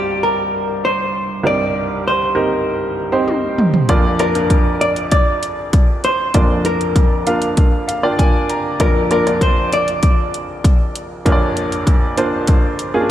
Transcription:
Already playing: upright piano C2 G2 C4 D#4 G4 D5 F5, hollow-body jazz guitar G4
0.23 hollow-body jazz guitar A#4
0.85 hollow-body jazz guitar C5
1.43 upright piano C2 G2 C4 D#4 G4 A#4, hollow-body jazz guitar D5
2.08 hollow-body jazz guitar C5
2.35 upright piano C4 D#4 G4 A#4
3.12 upright piano C4 D#4 G4 C5
3.28 high tom
3.58 mid tom
3.74 floor tom
3.89 upright piano A#1 F2 A#3 D4 F4 D5, kick, closed hi-hat
4.19 upright piano A#3 D4 F4 D5, hollow-body jazz guitar A#4, closed hi-hat
4.35 upright piano A#3 D4 F4 A#4, closed hi-hat
4.50 kick, closed hi-hat
4.81 hollow-body jazz guitar D5, closed hi-hat
4.96 closed hi-hat
5.12 hollow-body jazz guitar D5, kick, closed hi-hat
5.43 closed hi-hat
5.73 kick, closed hi-hat
6.04 hollow-body jazz guitar C5, closed hi-hat
6.34 upright piano A#1 F2 A#3 D4 F4 D5, kick, closed hi-hat
6.65 hollow-body jazz guitar A#4, closed hi-hat
6.81 closed hi-hat
6.96 kick, closed hi-hat
7.27 upright piano A#3 D4 F4 F5, closed hi-hat
7.42 closed hi-hat
7.57 kick, closed hi-hat
7.88 upright piano F5, closed hi-hat
8.03 upright piano A#3 D4 F4 D5 G5
8.19 upright piano G#5, kick, closed hi-hat
8.50 upright piano A#5, closed hi-hat
8.80 upright piano A#1 F2 A#3 D4 F4 D5, hollow-body jazz guitar A#4, kick, closed hi-hat
9.11 upright piano A#3 D4 F4 D5, hollow-body jazz guitar A#4, closed hi-hat
9.27 upright piano A#3 D4 F4 D5, closed hi-hat
9.41 hollow-body jazz guitar C5, kick, closed hi-hat
9.73 hollow-body jazz guitar D5, closed hi-hat
9.88 closed hi-hat
10.03 kick, closed hi-hat
10.34 closed hi-hat
10.64 kick, closed hi-hat
10.96 closed hi-hat
11.26 upright piano A#1 F2 A#3 D4 F4 C#5, kick, closed hi-hat
11.32 upright piano D5
11.57 closed hi-hat
11.72 closed hi-hat
11.87 kick, closed hi-hat
12.17 upright piano A#3 D4 F4 C5, closed hi-hat
12.47 kick, closed hi-hat
12.79 closed hi-hat
12.94 upright piano A#3 C#4 F4 G#4
13.01 upright piano D4

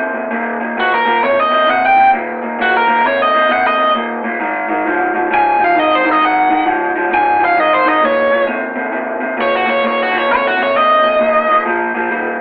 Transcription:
Already playing: clean electric guitar D#2 C3
0.14 clean electric guitar D#2 C3
0.31 clean electric guitar D#2 A#2
0.60 clean electric guitar D#2 A#2
0.77 clean electric guitar D#2 A#2, overdriven electric guitar F#4
0.94 overdriven electric guitar A#4
1.05 clean electric guitar D#2 A#2
1.23 clean electric guitar D#2 C3, overdriven electric guitar C#5
1.40 overdriven electric guitar D#5
1.51 clean electric guitar D#2 C3
1.67 clean electric guitar D#2 C3, overdriven electric guitar F#5
1.86 overdriven electric guitar G5
1.96 clean electric guitar D#2 C3
2.13 clean electric guitar D#2 A#2
2.42 clean electric guitar D#2 A#2
2.59 clean electric guitar D#2 A#2, overdriven electric guitar F#4
2.77 overdriven electric guitar A#4
2.87 clean electric guitar D#2 A#2
3.04 clean electric guitar D#2 C3, overdriven electric guitar C#5
3.22 overdriven electric guitar D#5
3.33 clean electric guitar D#2 C3
3.49 clean electric guitar D#2 C3, overdriven electric guitar F#5
3.67 overdriven electric guitar D#5
3.78 clean electric guitar D#2 C3
3.94 clean electric guitar D#2 A#2
4.23 clean electric guitar D#2 A#2
4.40 clean electric guitar G#2 D#3
4.68 clean electric guitar G#2 D#3
4.85 clean electric guitar G#2 F3
5.14 clean electric guitar G#2 F3
5.31 clean electric guitar G#2 F3, overdriven electric guitar G#5
5.59 clean electric guitar G#2 F3
5.64 overdriven electric guitar F5
5.75 clean electric guitar G#2 D#3
5.79 overdriven electric guitar D#5
5.95 overdriven electric guitar C5
6.05 clean electric guitar G#2 D#3
6.11 overdriven electric guitar D#5
6.21 clean electric guitar G#2 D#3
6.25 overdriven electric guitar F#5
6.50 clean electric guitar G#2 D#3
6.66 clean electric guitar G#2 F3
6.95 clean electric guitar G#2 F3
7.10 clean electric guitar G#2 F3
7.14 overdriven electric guitar G#5
7.40 clean electric guitar G#2 F3
7.45 overdriven electric guitar F5
7.57 clean electric guitar G#2 D#3, overdriven electric guitar D#5
7.74 overdriven electric guitar C5
7.85 clean electric guitar G#2 D#3, overdriven electric guitar D#5
8.02 clean electric guitar D#2 A#2, overdriven electric guitar C#5
8.31 clean electric guitar D#2 A#2
8.47 clean electric guitar D#2 C3
8.75 clean electric guitar D#2 C3
8.92 clean electric guitar D#2 C3
9.20 clean electric guitar D#2 C3
9.37 clean electric guitar D#2 A#2, overdriven electric guitar C#5
9.55 overdriven electric guitar F#4
9.65 clean electric guitar D#2 A#2
9.70 overdriven electric guitar C#5
9.83 clean electric guitar D#2 A#2
9.87 overdriven electric guitar C#5
10.03 overdriven electric guitar F#4
10.12 clean electric guitar D#2 A#2
10.18 overdriven electric guitar C#5
10.28 clean electric guitar D#2 C3, overdriven electric guitar C#5
10.47 overdriven electric guitar F#4
10.57 clean electric guitar D#2 C3
10.63 overdriven electric guitar C#5
10.74 clean electric guitar D#2 C3, overdriven electric guitar D#5
11.02 clean electric guitar D#2 C3
11.19 clean electric guitar D#2 A#2
11.48 clean electric guitar D#2 A#2
11.66 clean electric guitar A#2 F3
11.94 clean electric guitar A#2 F3
12.11 clean electric guitar A#2 G3

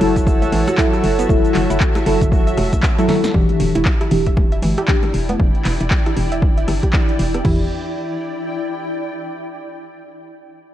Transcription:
Already playing: ambient pad F#4 E5 A5, analog synth pad C#5 F#5 A5 E6
0.01 fm bass F#1, synth stab F#3 E4 A4, open hi-hat, muted conga
0.16 synth arpeggio sound E5, kick, closed hi-hat, cabasa
0.27 kick, cabasa
0.42 synth arpeggio sound E5, closed hi-hat, muted conga, cabasa
0.52 fm bass A1, synth arpeggio sound E3, open hi-hat, high conga
0.67 synth arpeggio sound F#4, cross-stick, closed hi-hat, muted conga, cabasa
0.78 synth stab F#3 E4 A4, kick, clap, cabasa
0.93 cross-stick, closed hi-hat, cabasa
1.03 fm bass F#1, open hi-hat, muted conga
1.19 synth arpeggio sound B3, closed hi-hat, cabasa
1.29 fm bass F#1, synth stab F#3 E4 A4, kick, muted conga, cabasa
1.45 closed hi-hat, cabasa
1.55 fm bass F#1, clap, open hi-hat, low conga
1.70 fm bass F#1, synth arpeggio sound E4, closed hi-hat, muted conga, cabasa
1.80 kick, clap, cabasa
1.95 synth arpeggio sound E4, cross-stick, closed hi-hat, muted conga, cabasa
2.06 fm bass F#1, synth stab F#3 E4 A4, open hi-hat
2.21 synth arpeggio sound E5, kick, closed hi-hat, low conga, cabasa
2.32 kick, muted conga, cabasa
2.47 synth arpeggio sound E5, closed hi-hat, cabasa
2.57 fm bass E1, cross-stick, open hi-hat, muted conga, high conga
2.73 fm bass B1, synth arpeggio sound E5, kick, closed hi-hat, high conga, cabasa
2.83 kick, clap, cabasa
2.98 synth stab F#3 E4 A4, synth arpeggio sound E4, closed hi-hat, muted conga, cabasa
3.08 synth stab F#3 E4 A4, snare, open hi-hat, low conga
3.24 snare, closed hi-hat, muted conga, high conga, cabasa
3.34 fm bass E1, synth stab E3 D4 G4, ambient pad E4, kick
3.49 ambient pad D5, closed hi-hat, muted conga
3.60 fm bass E1, ambient pad G5, open hi-hat, low conga
3.75 fm bass E1, synth arpeggio sound E4, closed hi-hat, muted conga
3.85 kick, clap
4.01 synth arpeggio sound E4, cross-stick, closed hi-hat
4.11 fm bass E1, synth stab E3 D4 G4, open hi-hat, muted conga
4.26 synth arpeggio sound E5, kick, closed hi-hat
4.37 kick, muted conga
4.52 synth arpeggio sound E5, closed hi-hat
4.62 fm bass G1, synth arpeggio sound E3, open hi-hat, high conga
4.77 synth arpeggio sound G4, cross-stick, closed hi-hat, muted conga
4.88 synth stab E3 D4 G4, kick, clap
5.03 cross-stick, closed hi-hat, muted conga
5.14 fm bass E1, open hi-hat
5.29 synth arpeggio sound B3, closed hi-hat, high conga
5.39 fm bass E1, synth stab E3 D4 G4, kick
5.55 closed hi-hat
5.65 fm bass E1, clap, open hi-hat
5.80 fm bass E1, synth arpeggio sound E4, closed hi-hat
5.90 kick, clap
6.06 synth arpeggio sound E4, cross-stick, closed hi-hat
6.16 fm bass E1, synth stab E3 D4 G4, open hi-hat
6.32 synth arpeggio sound E5, closed hi-hat
6.42 kick
6.57 synth arpeggio sound E5, closed hi-hat
6.68 fm bass G1, synth arpeggio sound E3, cross-stick, open hi-hat
6.83 synth arpeggio sound G4, kick, closed hi-hat
6.93 synth stab E3 D4 G4, kick, clap
7.09 closed hi-hat
7.19 fm bass E1, open hi-hat
7.34 synth arpeggio sound B3, cross-stick, closed hi-hat
7.44 fm bass E1, synth stab E3 D4 G4, ambient pad E4, synth arpeggio sound E4, kick, floor tom, crash
7.54 ambient pad D5
7.62 ambient pad G5

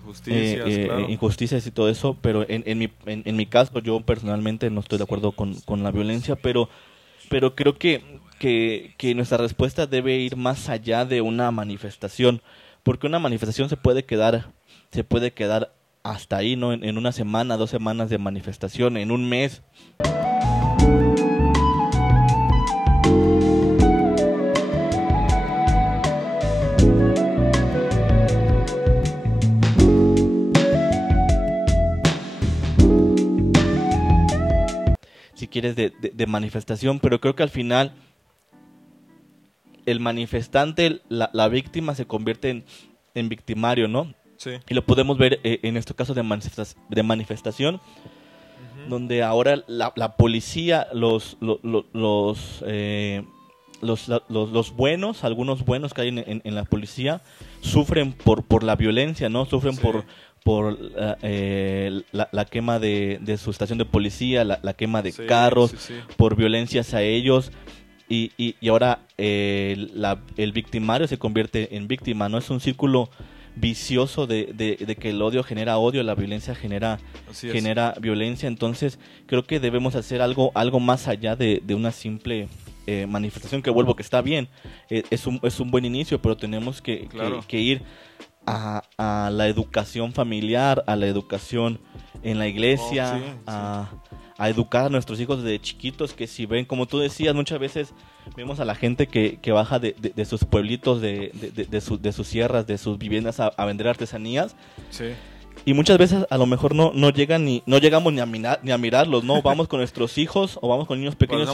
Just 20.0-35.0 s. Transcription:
Already playing: string section E3 A3 B3, reed electric piano F#3 B3 C#4 D4 A4
20.04 analog synth lead E5, cross-stick, closed hi-hat, muted conga, high conga
20.23 analog synth lead F#5, muted conga
20.41 fingered electric bass A#1, analog synth lead G#5, open hi-hat
20.62 analog synth lead A5, cross-stick, high conga
20.77 fingered electric bass B1, reed electric piano F#3 B3 C#4, kick, closed hi-hat, low conga
20.81 reed electric piano D4 A4, analog synth lead F#5
21.00 analog synth lead A5, muted conga
21.17 analog synth lead G#5, closed hi-hat
21.39 fingered electric bass C#2, analog synth lead A5
21.55 analog synth lead B5, cross-stick, closed hi-hat
21.74 high conga
21.79 analog synth lead G#5
21.92 fingered electric bass B1, analog synth lead F#5, closed hi-hat, low conga
22.10 fingered electric bass B2, kick
22.16 analog synth lead G#5
22.29 fingered electric bass B1, closed hi-hat, muted conga
22.33 analog synth lead A5
22.49 analog synth lead B5, kick, muted conga
22.67 analog synth lead G5, closed hi-hat
22.87 fingered electric bass C#2, kick
23.03 fingered electric bass F1, string section D#3 G3 F4, reed electric piano G3 C4 D#4 F4 A4, cross-stick, closed hi-hat, muted conga, high conga
23.24 muted conga
23.41 fingered electric bass D#1, open hi-hat
23.62 cross-stick, high conga
23.77 fingered electric bass E1, string section D3 G#3 B3 E4, reed electric piano F#3 B3 D4, kick, closed hi-hat, muted conga, low conga
23.81 reed electric piano E4 G#4, analog synth lead F#5
23.99 analog synth lead E5, muted conga
24.17 analog synth lead D5, closed hi-hat
24.39 analog synth lead C#5
24.54 analog synth lead D5, cross-stick, closed hi-hat, muted conga
24.73 analog synth lead E5, muted conga, high conga
24.91 analog synth lead F#5, muted fingered electric bass stroke, closed hi-hat, low conga
25.10 fingered electric bass G#1, kick
25.14 analog synth lead G#5
25.28 analog synth lead F#5, kick, closed hi-hat, muted conga
25.48 muted conga
25.67 fingered electric bass G#1, kick, closed hi-hat
26.04 analog synth lead D5, cross-stick, closed hi-hat, high conga
26.24 analog synth lead E5
26.41 fingered electric bass G#1, analog synth lead D5, open hi-hat
26.62 analog synth lead C#5, cross-stick, high conga
26.77 fingered electric bass A1, string section C#3 F#4, reed electric piano F#3 B3 C#4, analog synth lead B4, kick, closed hi-hat, muted conga, low conga
26.81 reed electric piano E4 G#4
26.99 analog synth lead C#5, muted conga
27.16 analog synth lead E5, closed hi-hat
27.37 fingered electric bass B1, analog synth lead D5
27.53 analog synth lead C#5, cross-stick, closed hi-hat
27.72 analog synth lead B4, high conga
27.91 fingered electric bass A1, analog synth lead D5, closed hi-hat, low conga
28.09 fingered electric bass A2, analog synth lead C#5, kick
28.27 fingered electric bass A1, analog synth lead B4, closed hi-hat, muted conga
28.48 kick, muted conga
28.68 closed hi-hat
28.87 fingered electric bass B1, kick
29.03 muted fingered electric bass stroke, closed hi-hat, muted conga, high conga
29.25 fingered electric bass A1
29.42 fingered electric bass A2, closed hi-hat
29.61 snare, high conga
29.76 reed electric piano F#3 A#3 C#4, kick, closed hi-hat, low conga
29.80 fingered electric bass F#1, reed electric piano E4 F#4
29.88 reed electric piano G#4
29.97 muted conga
30.17 closed hi-hat
30.52 analog synth lead C#5, snare, closed hi-hat, muted conga
30.73 analog synth lead E5, muted conga, high conga
30.91 analog synth lead F#5, muted fingered electric bass stroke, closed hi-hat, low conga
31.10 fingered electric bass E1, kick
31.29 analog synth lead E5, kick, closed hi-hat
31.48 muted conga
31.67 fingered electric bass E1, kick, closed hi-hat
32.04 snare, closed hi-hat, high conga
32.42 fingered electric bass D#1, open hi-hat, low conga
32.62 snare, high conga
32.77 fingered electric bass E1, reed electric piano F#3 B3 D4, kick, closed hi-hat, muted conga, low conga
32.81 reed electric piano E4 G4
32.90 reed electric piano G#4
32.99 muted conga
33.17 closed hi-hat
33.38 fingered electric bass F#1
33.54 analog synth lead D5, snare, closed hi-hat
33.73 analog synth lead F#5, high conga
33.91 fingered electric bass E1, analog synth lead G#5, closed hi-hat, low conga
34.10 fingered electric bass E2, kick
34.28 fingered electric bass E1, analog synth lead E5, closed hi-hat, muted conga
34.50 kick
34.68 closed hi-hat
34.87 fingered electric bass F#1, kick

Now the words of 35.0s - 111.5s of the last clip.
si quieres, de, de, manifestación, pero creo que al final el manifestante, la, la víctima se convierte en, en victimario, ¿no? Y lo podemos ver eh, en este caso de, de manifestación, donde ahora la, policía, los, eh, los, los, los, buenos, algunos buenos que hay en, la policía, sufren por, por la violencia, ¿no? Sufren por por eh, la, quema de, de, su estación de policía, la, quema de carros, por violencias a ellos. Y, y, y ahora el victimario se convierte en víctima, ¿no? Es un círculo vicioso de, de, que el odio genera odio, la violencia genera, genera violencia. Entonces creo que debemos hacer algo, algo más allá de, de una simple eh, manifestación que vuelvo que está bien. Eh, es, un, es un buen inicio, pero tenemos que, que, ir a, a, la educación familiar, a la educación en la iglesia, oh, a a educar a nuestros hijos desde chiquitos, que si ven, como tú decías, muchas veces vemos a la gente que, que baja de, de, sus pueblitos, de, de, de, sus sierras, de sus viviendas a, vender artesanías. Sí. Y muchas veces a lo mejor no, no llegan ni, no llegamos ni a, mirar, ni a mirarlos, ¿no? Vamos con nuestros hijos o vamos con niños pequeños.